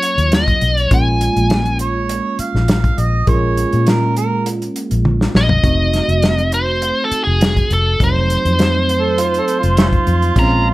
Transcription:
Already playing: tine electric piano F#3 A#3 C#4 F4, lead electric guitar C#5
0.02 closed hi-hat
0.18 fingered electric bass D#2, closed hi-hat
0.32 lead electric guitar D#5, snare, closed hi-hat
0.48 kick, closed hi-hat
0.61 fingered electric bass B1, closed hi-hat
0.77 lead electric guitar C#5, closed hi-hat
0.90 fingered electric bass A#1, tine electric piano G#3 A#3 C#4 F4, lead electric guitar G#5, kick, closed hi-hat
1.21 closed hi-hat
1.36 fingered electric bass A#1, closed hi-hat
1.50 snare, closed hi-hat
1.65 closed hi-hat
1.79 harmonica C#5, closed hi-hat
2.09 closed hi-hat
2.39 harmonica F5, muted fingered electric bass stroke, closed hi-hat
2.55 fingered electric bass A#1, snare
2.68 snare, closed hi-hat
2.84 kick, closed hi-hat
2.98 fingered electric bass A#1, harmonica D#5, closed hi-hat
3.27 fingered electric bass A#1, tine electric piano G#3 A#3 C#4 F4, harmonica C#5, kick, closed hi-hat
3.57 closed hi-hat
3.73 fingered electric bass A#2, closed hi-hat
3.87 harmonica A#4, snare, closed hi-hat
4.17 harmonica A#4, closed hi-hat
4.46 closed hi-hat
4.62 closed hi-hat
4.76 closed hi-hat
4.91 fingered electric bass A#1, closed hi-hat
5.05 high tom
5.21 snare
5.35 fingered electric bass A#1, lead electric guitar D#5, snare
5.49 floor tom
5.63 fingered electric bass F1, tine electric piano A3 C4 D#4 F#4, kick, closed hi-hat
5.93 snare, closed hi-hat
6.08 fingered electric bass F1, closed hi-hat
6.22 snare, closed hi-hat
6.38 closed hi-hat
6.52 lead electric guitar C5, closed hi-hat
6.82 closed hi-hat
7.04 lead electric guitar A4
7.11 muted fingered electric bass stroke, closed hi-hat
7.24 fingered electric bass F1, lead electric guitar G#4
7.41 snare, closed hi-hat
7.57 kick, closed hi-hat
7.70 fingered electric bass F1, lead electric guitar A4, closed hi-hat
8.00 fingered electric bass F1, tine electric piano F#3 A3 C4 D#4, lead electric guitar C5, kick, closed hi-hat
8.30 closed hi-hat
8.45 fingered electric bass F2, closed hi-hat
8.59 snare, closed hi-hat
8.89 closed hi-hat
9.00 harmonica A4
9.18 harmonica F4, closed hi-hat
9.34 closed hi-hat
9.39 harmonica A4
9.48 closed hi-hat
9.59 harmonica F4
9.63 fingered electric bass F1, closed hi-hat
9.77 harmonica A3 C#4 F4, snare, closed hi-hat
9.93 kick, closed hi-hat
10.07 fingered electric bass F2, closed hi-hat
10.22 closed hi-hat
10.36 fingered electric bass A#1, tine electric piano G#3 C4 C#4 F4, lead electric guitar A#5, kick, closed hi-hat, crash

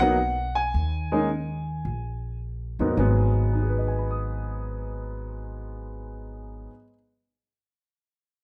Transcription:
Already playing: upright bass B1
0.00 grand piano F#3 A#3 B3 D#4 F#5
0.55 grand piano G#5
0.74 upright bass D#2
1.12 grand piano G#3 A#3 C#4 D#4
1.85 upright bass A#1
2.79 upright bass D#2, grand piano G#2 F#3 A#3 B3 D#4
2.96 upright bass G#1, grand piano G#2 F#3 G#3 B3
3.53 grand piano D#4
3.61 grand piano G#4
3.69 grand piano B4
3.78 grand piano D#5
3.88 grand piano G#5
3.99 grand piano B5
4.11 grand piano D#6

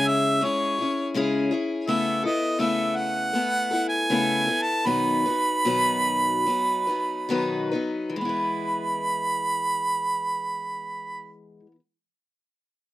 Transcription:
Already playing: steel-string acoustic guitar C#3 G#3 C#4 E4 G#4
0.08 harmonica E5
0.41 steel-string acoustic guitar G#3 C#4 E4 G#4, harmonica C#5
0.78 steel-string acoustic guitar C#4 E4 G#4
1.14 steel-string acoustic guitar C#3 G#3 C#4 E4 G#4
1.51 steel-string acoustic guitar C#4 E4 G#4
1.87 steel-string acoustic guitar C#3 A3 B3 E4 A4, harmonica E5
2.23 steel-string acoustic guitar B3 E4 A4, harmonica D#5
2.59 steel-string acoustic guitar C#3 A3 B3 E4 A4, harmonica E5
2.96 harmonica F#5
3.33 steel-string acoustic guitar A3 B3 E4 A4
3.71 steel-string acoustic guitar E4 A4
3.75 steel-string acoustic guitar B3
3.89 harmonica G#5
4.10 steel-string acoustic guitar C#3 A3 B3 E4 A4
4.47 steel-string acoustic guitar B3 E4 A4
4.62 harmonica A5
4.85 steel-string acoustic guitar B2 D#3 F#3 B3 D#4 B4, harmonica B5
5.26 steel-string acoustic guitar F#3 B3 D#4 B4
5.65 steel-string acoustic guitar B2 D#3 F#3 B3 D#4 B4
6.46 steel-string acoustic guitar F#3 B3 D#4 B4
6.87 steel-string acoustic guitar F#3 B3 D#4 B4
7.29 steel-string acoustic guitar B2 D#3 F#3 B3 D#4 B4
7.72 steel-string acoustic guitar F#3 B3 D#4 B4
8.10 steel-string acoustic guitar E3
8.16 steel-string acoustic guitar G#3, harmonica B5
8.21 steel-string acoustic guitar B3 E4
8.29 steel-string acoustic guitar B4

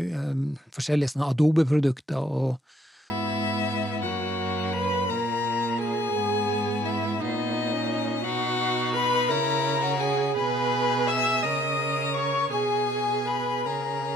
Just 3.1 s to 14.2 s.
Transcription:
Already playing: cello G#2, violin B3 E5, viola E4
4.01 cello F#2, violin A#3 F#5, viola F#4
4.73 viola B4, violin B5
5.09 cello A#2, violin A#3 A#5, viola A#4
5.78 viola G#4, violin G#5
6.14 cello G#2, violin B3
6.84 viola E4, violin E5
7.20 cello A#2, violin B3 D#5, viola D#4
7.73 violin C#4
8.24 cello B2, violin D#4 F#5, viola F#4
8.93 viola B4, violin B5
9.29 cello C#3, violin E4 A#5, viola A#4
9.82 violin F#4
9.99 viola G#4, violin G#5
10.35 cello B2, violin G#4 B5, viola B4
11.07 viola E5, violin E6
11.42 cello C#3, violin A#4 D#6, viola D#5
12.14 viola C#5, violin C#6
12.50 cello B2, violin G#4 G#5, viola G#4
13.26 viola B4, violin B5
13.65 cello C#3, violin G#4 A#5, viola A#4

